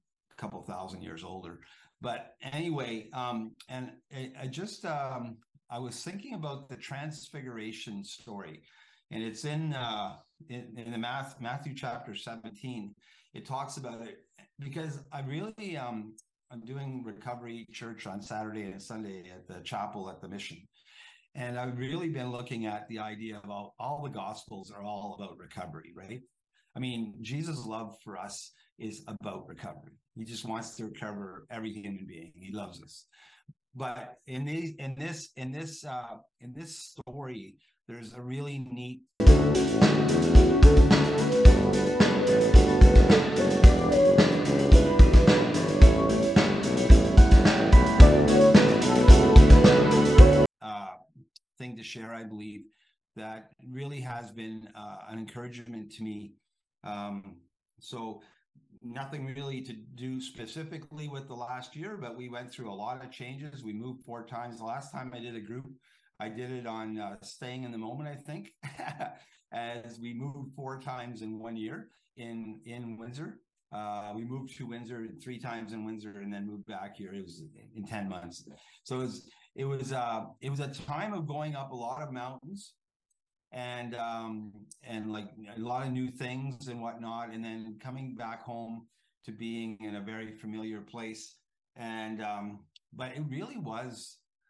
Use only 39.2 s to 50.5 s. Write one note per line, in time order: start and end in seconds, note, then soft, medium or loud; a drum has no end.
39.25 39.59 D2 loud
39.25 39.53 D3 medium
39.25 40.08 A3 medium
39.25 39.53 A3 medium
39.25 40.08 C#4 medium
39.25 39.54 C#4 medium
39.25 40.09 E4 medium
39.25 39.55 F#4 medium
39.25 40.09 F#4 medium
39.25 39.56 A4 medium
39.25 kick medium
39.25 closed hi-hat medium
39.54 39.68 D3 medium
39.54 39.68 A3 soft
39.54 39.67 C#4 medium
39.54 40.36 F#4 medium
39.54 39.66 F#4 medium
39.54 closed hi-hat medium
39.67 40.00 A1 medium
39.67 39.81 A3 soft
39.67 39.81 C#4 soft
39.67 39.81 F#4 soft
39.67 closed hi-hat soft
39.81 40.07 D3 medium
39.81 40.08 A3 medium
39.81 40.09 C#4 medium
39.81 40.09 F#4 medium
39.81 snare loud
40.08 40.52 E2 medium
40.08 40.22 D3 medium
40.08 40.22 A3 medium
40.08 40.22 C#4 medium
40.08 40.21 F#4 medium
40.08 closed hi-hat medium
40.22 40.50 A3 soft
40.22 40.49 C#4 soft
40.22 40.48 F#4 soft
40.22 closed hi-hat medium
40.34 41.17 A3 medium
40.34 41.17 C#4 medium
40.34 41.18 E4 medium
40.34 41.18 F#4 medium
40.34 40.65 F#4 medium
40.34 kick medium
40.34 closed hi-hat medium
40.49 40.62 A3 soft
40.49 40.63 C#4 soft
40.49 40.63 F#4 soft
40.63 40.85 D2 medium
40.63 40.89 D3 medium
40.63 40.89 A3 medium
40.63 40.90 C#4 medium
40.63 40.91 F#4 medium
40.63 40.91 A4 medium
40.63 kick medium
40.63 closed hi-hat medium
40.77 kick medium
40.77 closed hi-hat soft
40.90 41.12 D2 medium
40.90 41.04 D3 medium
40.90 41.04 A3 medium
40.90 41.04 C#4 medium
40.90 41.02 F#4 medium
40.90 41.22 A4 medium
40.90 snare loud
41.04 41.17 A3 soft
41.04 41.18 C#4 soft
41.04 41.18 F#4 soft
41.04 closed hi-hat soft
41.17 41.31 D3 medium
41.17 41.31 A3 medium
41.17 41.31 C#4 medium
41.17 41.30 F#4 medium
41.17 43.13 B4 loud
41.17 closed hi-hat medium
41.31 41.44 A3 soft
41.31 41.45 C#4 soft
41.31 41.45 F#4 soft
41.31 closed hi-hat soft
41.44 41.89 G1 loud
41.44 41.71 G3 medium
41.44 42.27 A3 medium
41.44 42.27 B3 medium
41.44 41.72 B3 medium
41.44 42.27 D4 medium
41.44 41.72 F#4 medium
41.44 42.28 F#4 medium
41.44 41.73 A4 medium
41.44 kick loud
41.44 closed hi-hat medium
41.72 41.86 G3 soft
41.72 41.86 B3 medium
41.72 41.85 F#4 medium
41.72 41.84 A4 medium
41.72 closed hi-hat medium
41.85 41.99 B3 soft
41.85 42.00 F#4 soft
41.85 41.99 A4 medium
41.85 closed hi-hat soft
41.99 42.22 F#1 medium
41.99 42.25 G3 medium
41.99 42.26 B3 medium
41.99 42.27 F#4 medium
41.99 42.28 A4 medium
41.99 snare loud
42.27 42.49 A1 medium
42.27 42.40 G3 medium
42.27 42.41 B3 medium
42.27 42.40 F#4 medium
42.27 42.39 A4 medium
42.27 closed hi-hat medium
42.40 42.69 B3 soft
42.40 42.67 F#4 medium
42.40 42.66 A4 soft
42.40 closed hi-hat medium
42.53 42.76 G1 medium
42.53 43.36 A3 medium
42.53 43.36 B3 medium
42.53 43.37 D4 medium
42.53 43.37 F#4 medium
42.53 kick medium
42.53 closed hi-hat medium
42.68 42.81 B3 soft
42.68 42.81 F#4 medium
42.68 42.81 A4 medium
42.68 closed hi-hat soft
42.81 43.25 F#1 medium
42.81 43.07 G3 medium
42.81 43.08 B3 medium
42.81 43.08 F#4 medium
42.81 43.09 A4 medium
42.81 kick medium
42.81 closed hi-hat medium
42.95 kick medium
42.95 snare soft
42.95 closed hi-hat soft
43.08 43.22 G3 medium
43.08 43.23 B3 medium
43.08 43.22 F#4 medium
43.08 43.21 A4 medium
43.08 43.40 A4 medium
43.08 snare medium
43.22 43.35 B3 soft
43.22 43.36 F#4 soft
43.22 43.36 A4 medium
43.35 43.65 F#1 medium
43.35 43.63 G3 medium
43.35 43.63 B3 medium
43.35 43.63 F#4 medium
43.35 43.64 A4 medium
43.35 43.65 C#5 medium
43.35 closed hi-hat medium
43.50 closed hi-hat soft
43.62 43.96 E1 medium
43.62 43.89 E3 medium
43.62 44.45 G3 medium
43.62 44.45 B3 medium
43.62 43.89 D4 medium
43.62 44.45 D4 medium
43.62 44.46 F#4 medium
43.62 43.90 G4 medium
43.62 43.91 B4 medium
43.62 kick loud
43.62 closed hi-hat medium
43.66 43.95 D5 loud
43.79 closed hi-hat soft
43.90 44.04 E3 medium
43.90 44.04 D4 medium
43.90 44.03 G4 medium
43.90 44.02 B4 medium
43.90 44.47 C#5 loud
43.90 closed hi-hat medium
44.04 44.37 F#1 medium
44.04 44.17 D4 soft
44.04 44.17 G4 soft
44.04 44.18 B4 soft
44.04 closed hi-hat soft
44.17 44.43 E3 medium
44.17 44.43 D4 medium
44.17 44.44 G4 medium
44.17 44.45 B4 medium
44.17 snare loud
44.32 closed hi-hat soft
44.44 44.89 C#2 medium
44.44 44.58 E3 medium
44.44 44.59 D4 medium
44.44 44.58 G4 medium
44.44 44.57 B4 medium
44.44 closed hi-hat medium
44.58 44.86 D4 soft
44.58 44.85 G4 medium
44.58 44.84 B4 medium
44.58 closed hi-hat medium
44.71 45.54 G3 medium
44.71 45.54 B3 medium
44.71 45.55 D4 medium
44.71 45.55 E4 medium
44.71 45.24 B4 medium
44.71 kick medium
44.71 closed hi-hat medium
44.85 44.99 D4 soft
44.85 44.99 G4 soft
44.85 44.99 B4 soft
44.99 45.22 B1 medium
44.99 45.26 E3 medium
44.99 45.26 D4 medium
44.99 45.27 G4 medium
44.99 45.27 B4 medium
44.99 kick loud
44.99 closed hi-hat medium
45.13 kick medium
45.13 snare soft
45.13 closed hi-hat medium
45.27 45.56 B1 medium
45.27 45.41 E3 medium
45.27 45.41 D4 medium
45.27 45.40 G4 medium
45.27 45.38 B4 medium
45.27 45.58 B4 medium
45.27 snare loud
45.40 45.53 D4 soft
45.40 45.54 G4 soft
45.40 45.54 B4 soft
45.54 45.76 G1 medium
45.54 45.68 E3 medium
45.54 45.68 D4 medium
45.54 45.67 G4 medium
45.54 45.66 B4 medium
45.54 46.65 C#5 loud
45.54 closed hi-hat medium
45.67 45.81 D4 soft
45.67 45.81 G4 soft
45.67 45.81 B4 soft
45.67 closed hi-hat soft
45.79 46.25 A1 loud
45.79 46.63 G3 medium
45.79 46.07 A3 medium
45.79 46.63 B3 medium
45.79 46.64 C#4 medium
45.79 46.08 E4 medium
45.79 46.64 E4 medium
45.79 46.09 G4 medium
45.79 46.09 C#5 medium
45.79 kick loud
45.79 closed hi-hat medium
46.08 46.22 A3 medium
46.08 46.23 E4 medium
46.08 46.22 G4 medium
46.08 46.20 C#5 medium
46.08 closed hi-hat medium
46.22 46.35 E4 soft
46.22 46.36 G4 medium
46.22 46.36 C#5 medium
46.22 closed hi-hat soft
46.36 46.58 G1 medium
46.36 46.62 A3 medium
46.36 46.63 E4 medium
46.36 46.64 G4 medium
46.36 46.64 C#5 medium
46.36 snare loud
46.63 46.85 B1 medium
46.63 46.77 A3 medium
46.63 46.77 E4 medium
46.63 46.77 G4 medium
46.63 46.76 C#5 medium
46.63 closed hi-hat medium
46.77 47.05 E4 medium
46.77 47.04 G4 medium
46.77 47.02 C#5 medium
46.77 closed hi-hat medium
46.89 47.12 A1 medium
46.89 47.72 G3 medium
46.89 47.72 B3 medium
46.89 47.73 C#4 medium
46.89 47.73 E4 medium
46.89 kick medium
46.89 closed hi-hat medium
47.04 47.17 E4 soft
47.04 47.18 G4 medium
47.04 47.18 C#5 medium
47.04 closed hi-hat soft
47.17 47.23 G1 soft
47.17 47.43 A3 medium
47.17 47.44 E4 medium
47.17 47.45 G4 medium
47.17 47.45 C#5 medium
47.17 47.43 F#5 medium
47.17 kick medium
47.17 closed hi-hat medium
47.31 47.43 G1 medium
47.31 kick medium
47.31 snare soft
47.31 closed hi-hat soft
47.45 47.59 A3 medium
47.45 47.59 E4 medium
47.45 47.58 G4 medium
47.45 47.57 C#5 medium
47.45 47.71 G5 medium
47.45 snare loud
47.58 47.70 A1 medium
47.58 47.71 E4 soft
47.58 47.72 G4 soft
47.58 47.72 C#5 medium
47.71 47.84 B1 medium
47.71 47.99 A3 medium
47.71 48.00 E4 medium
47.71 48.00 G4 medium
47.71 48.01 C#5 medium
47.71 47.98 B5 medium
47.71 kick medium
47.71 closed hi-hat medium
47.86 closed hi-hat soft
47.98 48.44 D2 loud
47.98 48.25 D3 medium
47.98 48.20 A3 medium
47.98 48.25 A3 medium
47.98 48.20 B3 medium
47.98 48.26 B3 medium
47.98 48.21 E4 medium
47.98 48.21 F#4 medium
47.98 48.27 F#4 medium
47.98 50.46 A4 medium
47.98 48.26 D5 loud
47.98 50.46 F#5 medium
47.98 50.46 B5 medium
47.98 kick loud
47.98 closed hi-hat medium
48.25 48.52 D3 medium
48.25 48.88 A3 medium
48.25 48.53 A3 medium
48.25 48.88 B3 medium
48.25 48.53 B3 medium
48.25 48.89 E4 medium
48.25 48.89 F#4 medium
48.25 48.54 F#4 medium
48.25 48.54 C#5 loud
48.25 closed hi-hat medium
48.41 closed hi-hat soft
48.53 48.76 A1 loud
48.53 48.68 D3 medium
48.53 48.68 A3 medium
48.53 48.67 B3 medium
48.53 48.66 F#4 loud
48.53 48.85 B4 medium
48.53 snare loud
48.68 48.96 A3 medium
48.68 48.95 B3 medium
48.68 closed hi-hat soft
48.81 49.03 B1 loud
48.81 49.03 A4 medium
48.81 closed hi-hat medium
48.95 49.23 A3 medium
48.95 49.22 B3 medium
48.95 49.20 F#4 soft
48.95 closed hi-hat medium
49.03 49.11 B4 medium
49.08 49.31 C#2 loud
49.08 49.90 A3 medium
49.08 49.91 B3 medium
49.08 49.91 E4 medium
49.08 49.92 F#4 medium
49.08 49.39 A4 loud
49.08 kick medium
49.08 closed hi-hat medium
49.22 49.35 A3 soft
49.22 49.36 B3 medium
49.22 49.36 F#4 medium
49.35 49.58 D2 medium
49.35 49.62 D3 medium
49.35 49.62 A3 medium
49.35 49.63 B3 medium
49.35 49.63 F#4 medium
49.35 49.64 B4 loud
49.35 kick medium
49.35 closed hi-hat medium
49.50 kick medium
49.50 snare soft
49.50 closed hi-hat medium
49.63 49.85 B1 medium
49.63 49.89 D3 medium
49.63 49.90 A3 medium
49.63 49.91 B3 medium
49.63 49.91 F#4 loud
49.63 49.94 B4 loud
49.63 snare loud
49.90 50.13 D2 medium
49.90 50.04 D3 medium
49.90 50.05 A3 medium
49.90 50.04 B3 medium
49.90 50.03 F#4 medium
49.90 50.21 A4 medium
49.90 closed hi-hat medium
50.04 50.18 A3 soft
50.04 50.18 B3 medium
50.04 50.18 F#4 medium
50.04 closed hi-hat medium
50.17 50.46 D2 loud
50.17 50.44 D3 medium
50.17 50.38 A3 medium
50.17 50.45 A3 medium
50.17 50.38 B3 medium
50.17 50.45 B3 medium
50.17 50.39 E4 medium
50.17 50.39 F#4 medium
50.17 50.46 F#4 medium
50.17 50.46 C#5 loud
50.17 kick loud
50.17 closed hi-hat medium
50.33 closed hi-hat soft